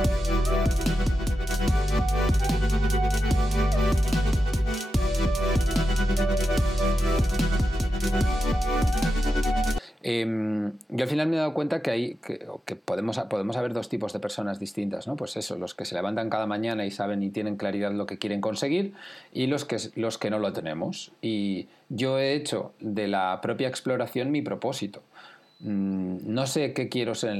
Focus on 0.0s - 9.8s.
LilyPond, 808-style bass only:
\new Staff \with { instrumentName = "808-style bass" } { \clef bass \time 4/4 \key e \minor \tempo 4 = 147 e,,4. e,,2~ e,,8 | g,,4. g,,2~ g,,8 | g,,4. g,,2 r8 | e,,4. e,,2~ e,,8 |
e,,4. e,,2~ e,,8 | d,,4. d,,2~ d,,8 | }